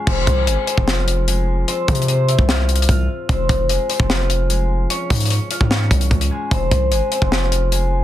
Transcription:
Already playing: harp G#3 C#4 F4 G#4 C#5 F5
0.07 808-style bass F1, harp C4 C5, kick, crash
0.27 808-style bass C2, kick, closed hi-hat
0.47 808-style bass G#1, harp G#3 G#4, closed hi-hat
0.67 harp C4 C5, closed hi-hat
0.78 808-style bass F1, kick
0.88 harp F3 F4, snare
1.08 closed hi-hat
1.28 harp G#3 G#4, closed hi-hat
1.68 harp C4 C5, closed hi-hat
1.88 808-style bass C3, kick, closed hi-hat
1.95 closed hi-hat
2.02 closed hi-hat
2.08 harp C4 C5, closed hi-hat
2.29 harp E4 E5, closed hi-hat
2.39 808-style bass C2, kick
2.48 harp F4 F5, snare
2.69 closed hi-hat
2.76 closed hi-hat
2.82 closed hi-hat
2.89 808-style bass C2, harp F4 F5, kick, closed hi-hat
3.29 808-style bass F1, harp C4 C5, kick, closed hi-hat
3.49 808-style bass F1, kick, closed hi-hat
3.69 harp G#3 G#4, closed hi-hat
3.90 harp C4 C5, closed hi-hat
4.00 808-style bass F1, kick
4.10 harp F3 F4, snare
4.30 closed hi-hat
4.50 harp G#3 G#4, closed hi-hat
4.90 harp C#4 C#5, closed hi-hat
5.10 808-style bass G#2, kick, closed hi-hat, open hi-hat
5.15 closed hi-hat
5.20 closed hi-hat
5.25 closed hi-hat
5.30 harp C#4 C#5, closed hi-hat
5.51 harp F4 F5, closed hi-hat
5.61 808-style bass G#2, kick
5.70 harp C#4 C#5, snare
5.91 808-style bass C2, kick, closed hi-hat
6.01 closed hi-hat
6.11 808-style bass C#2, kick, closed hi-hat
6.21 closed hi-hat
6.31 harp G#3 G#4
6.51 808-style bass F1, harp C4 C5, kick, closed hi-hat
6.71 808-style bass C2, kick, closed hi-hat
6.92 808-style bass G#1, harp G#3 G#4, closed hi-hat
7.11 harp C4 C5, closed hi-hat
7.22 808-style bass F1, kick
7.32 harp F3 F4, snare
7.52 closed hi-hat
7.72 harp G#3 G#4, closed hi-hat

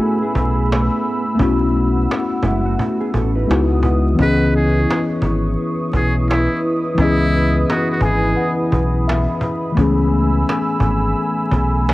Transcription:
Already playing: tine electric piano A3 B3 C#4 E4 G#4, analog synth pad A3 G#5 B5 E6
0.00 clean electric guitar A3 F#4, cajon slap
0.22 clean electric guitar B3 G#4, cajon slap
0.35 fingered electric bass B1, cajon bass
0.72 cajon slap
0.92 cajon slap
1.04 cajon slap
1.26 cajon slap
1.35 tine electric piano A3 B3
1.39 fingered electric bass B1, tine electric piano C#4 E4, analog synth pad F#5, cajon bass
1.44 tine electric piano F#4
1.61 cajon slap
1.74 cajon slap
1.96 cajon slap
2.11 cajon slap
2.31 cajon slap
2.43 fingered electric bass F#1, clean electric guitar G#3 E4, cajon bass
2.65 clean electric guitar A3 F#4, cajon slap
2.79 cajon bass
3.00 clean electric guitar B3 G#4, cajon slap
3.14 fingered electric bass A1, clean electric guitar C#4 A4, cajon bass
3.35 clean electric guitar D#4 B4
3.47 fingered electric bass C#2, tine electric piano G#3 B3 D#4 E4, analog synth pad B4 F#5 D#6, cajon slap
3.51 tine electric piano F#4, cajon slap
3.70 cajon slap
3.83 cajon bass
4.05 cajon slap
4.14 tine electric piano E3 B3, analog synth pad E4 B4 C#6 D#6
4.19 fingered electric bass C#2, tine electric piano C#4 D#5, muted trumpet B4, cajon bass
4.23 tine electric piano G#4
4.41 cajon slap
4.53 muted trumpet G#4, cajon slap
4.75 cajon slap
4.91 cajon slap
5.10 cajon slap
5.22 fingered electric bass G#1, cajon bass
5.46 cajon slap
5.58 cajon slap
5.80 cajon slap
5.93 fingered electric bass B1, muted trumpet G#4, cajon bass
6.30 muted trumpet E4, cajon slap
6.50 cajon slap
6.63 cajon slap
6.84 cajon slap
6.95 fingered electric bass C#2, tine electric piano E3 B3, analog synth pad B5, cajon bass
6.99 tine electric piano C#4 D#5, muted trumpet E4
7.04 tine electric piano G#4
7.20 cajon slap
7.54 cajon slap
7.70 muted trumpet F#4, cajon slap
7.89 muted trumpet F#4, cajon slap
8.01 fingered electric bass G#1, muted trumpet G#4, tine electric piano G#5, cajon bass
8.25 cajon slap
8.37 tine electric piano F#5, cajon slap
8.59 cajon slap
8.72 fingered electric bass B1, cajon bass
9.08 tine electric piano E5, cajon slap
9.28 cajon slap
9.41 cajon bass
9.63 cajon slap
9.72 tine electric piano E3 A3, analog synth pad E6
9.76 fingered electric bass C#2, analog synth pad A3 G#5, tine electric piano B3 C#4, cajon bass
9.81 tine electric piano G#4
9.99 cajon slap
10.11 cajon slap
10.34 cajon slap
10.49 cajon slap
10.68 cajon slap
10.80 fingered electric bass G#1, cajon bass
11.04 cajon slap
11.16 cajon slap
11.38 cajon slap
11.51 fingered electric bass B1, cajon bass
11.89 cajon slap

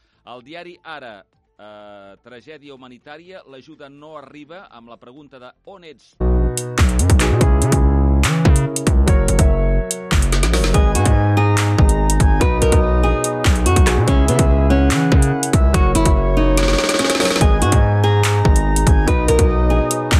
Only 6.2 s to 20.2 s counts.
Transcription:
Already playing: 808-style bass B1, grand piano B2 B3 D#4 F#4
6.37 808-style bass A#1
6.57 closed hi-hat
6.78 808-style bass B1, kick, clap
6.89 closed hi-hat
6.99 808-style bass F#2, closed hi-hat
7.10 808-style bass B1, kick, closed hi-hat
7.19 grand piano B2 B3 D#4 G#4, clap, closed hi-hat
7.31 808-style bass B2
7.40 808-style bass C#2, grand piano C#3 C#4 E4 G#4, kick, closed hi-hat
7.62 808-style bass C#3, closed hi-hat
7.71 808-style bass C#2, grand piano C#3 C#4 E4 G#4, kick, closed hi-hat
8.24 808-style bass E3, clap, closed hi-hat
8.44 grand piano C#3 C#4 E4 A#4, 808-style bass C#3, kick
8.56 closed hi-hat
8.76 closed hi-hat
8.87 808-style bass C#2, kick, closed hi-hat
9.06 808-style bass F#1, grand piano F#3 F#4 A#4 C#5, kick, closed hi-hat
9.28 808-style bass F#1, closed hi-hat
9.38 808-style bass F#1, grand piano F#3 F#4 A#4 E5, kick, closed hi-hat
9.91 closed hi-hat
10.12 808-style bass F#1, kick, clap
10.22 closed hi-hat
10.32 snare, closed hi-hat
10.43 808-style bass A#1, snare, closed hi-hat
10.52 grand piano F#3 F#4 A#4 C#5, snare, open hi-hat
10.59 808-style bass F#1
10.64 snare
10.73 808-style bass G#1, grand piano G#3 G#4 B4 D#5, woodwind section G#3 B3 D#4, nylon-string guitar G#4, soft synth lead G#5, kick, closed hi-hat
10.95 808-style bass G#2, nylon-string guitar F#4, closed hi-hat
11.04 808-style bass G#2, grand piano G#3 G#4 B4 D#5, kick, closed hi-hat
11.37 nylon-string guitar G#4, soft synth lead A#5
11.58 clap, closed hi-hat
11.77 808-style bass G#1, grand piano G#3 G#4 B4 D#5, kick
11.89 closed hi-hat
12.10 closed hi-hat
12.20 808-style bass G#1, soft synth lead G#5, kick, closed hi-hat
12.40 808-style bass B1, grand piano B2 B3 D#4 F#4, woodwind section F#3, nylon-string guitar B4, soft synth lead D#5, kick, closed hi-hat
12.62 808-style bass B1, nylon-string guitar A#4, closed hi-hat
12.71 808-style bass B1, grand piano B2 B3 D#4 F#4, kick, closed hi-hat
13.03 808-style bass A#1, nylon-string guitar G#4
13.24 closed hi-hat
13.45 808-style bass B1, kick, clap
13.56 closed hi-hat
13.66 808-style bass F#2, nylon-string guitar F#4, closed hi-hat
13.76 808-style bass B1, kick, closed hi-hat
13.86 grand piano B2 B3 D#4 G#4, cross-stick, clap, closed hi-hat
13.97 808-style bass B2
14.06 808-style bass C#2, grand piano C#3 C#4 E4 G#4, woodwind section C#3 C#4 E4 G#4, nylon-string guitar C#4, soft synth lead E5, kick, closed hi-hat
14.28 808-style bass C#3, nylon-string guitar B3, closed hi-hat
14.38 808-style bass C#2, grand piano C#3 C#4 E4 G#4, kick, closed hi-hat
14.69 nylon-string guitar C#4, soft synth lead F#5
14.91 808-style bass E3, clap, closed hi-hat
15.11 grand piano C#3 C#4 E4 A#4, 808-style bass C#3, kick
15.22 closed hi-hat
15.43 closed hi-hat
15.53 808-style bass C#2, soft synth lead E5, kick, closed hi-hat
15.73 808-style bass F#1, grand piano F#3 F#4 A#4 C#5, woodwind section F#3 A#3, nylon-string guitar F#4, soft synth lead C#5, kick, closed hi-hat
15.95 808-style bass F#1, nylon-string guitar E4, closed hi-hat
16.04 808-style bass F#1, grand piano F#3 F#4 A#4 E5, kick, closed hi-hat
16.37 nylon-string guitar D#4
16.57 snare, closed hi-hat
16.63 snare
16.68 snare
16.73 snare
16.78 snare
16.84 snare
16.89 snare, closed hi-hat
16.94 snare
16.99 nylon-string guitar C#4, snare, closed hi-hat
17.04 snare
17.10 snare, closed hi-hat
17.15 grand piano F#3, snare
17.20 grand piano F#4 A#4 C#5, snare, open hi-hat
17.25 snare
17.30 snare
17.36 grand piano G#3, snare
17.41 808-style bass G#1, woodwind section G#3 B3 D#4, grand piano G#4 B4 D#5, nylon-string guitar G#4, soft synth lead G#5, kick, closed hi-hat
17.62 808-style bass G#2, nylon-string guitar F#4, closed hi-hat
17.71 808-style bass G#2, grand piano G#3 G#4 B4 D#5, kick, closed hi-hat
18.04 nylon-string guitar G#4, soft synth lead A#5
18.24 clap, closed hi-hat
18.44 808-style bass G#1, grand piano G#3 G#4 B4 D#5, kick
18.56 closed hi-hat
18.76 closed hi-hat
18.87 808-style bass G#1, soft synth lead G#5, kick, closed hi-hat
19.06 808-style bass B1, grand piano B2 B3 D#4 F#4, woodwind section F#3, nylon-string guitar B4, soft synth lead D#5, kick, closed hi-hat
19.28 808-style bass B1, nylon-string guitar A#4, closed hi-hat
19.38 808-style bass B1, grand piano B2 B3 D#4 F#4, kick, closed hi-hat
19.70 808-style bass A#1, nylon-string guitar G#4
19.91 closed hi-hat
20.12 808-style bass B1, kick, clap

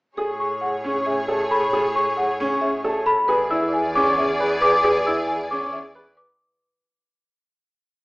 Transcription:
0.17 double bass A2, string section G#4 C#5, french horn G#4, grand piano G#4, marimba A4
0.39 french horn G#4, celesta C#6
0.61 french horn G#4, marimba F#5
0.83 grand piano C#4, french horn G#4
1.05 french horn G#4, marimba E5
1.27 french horn G#4, grand piano A4
1.50 french horn G#4, marimba A4, celesta B5
1.72 french horn G#4, grand piano G#4, marimba A4
1.94 french horn G#4, celesta C#6
2.17 french horn G#4, marimba F#5
2.39 grand piano C#4, french horn G#4
2.61 french horn G#4, marimba E5
2.84 french horn G#4, grand piano A4
3.06 marimba A4, celesta B5
3.28 double bass E2, french horn G#4, string section G#4 D5, grand piano G#4, marimba B4
3.51 grand piano E4, french horn G#4, celesta E6
3.73 french horn G#4, marimba G#5
3.94 grand piano C#4, french horn G#4, celesta D6
4.18 french horn G#4, marimba E5
4.40 french horn G#4, grand piano B4
4.61 french horn G#4, marimba B4, celesta D6
4.84 french horn G#4, grand piano G#4, marimba B4
5.06 grand piano E4, french horn G#4, celesta E6
5.28 french horn G#4, marimba G#5
5.50 grand piano C#4, french horn G#4, celesta D6
5.73 french horn G#4, marimba E5
5.95 french horn G#4, grand piano B4
6.17 marimba B4, celesta D6

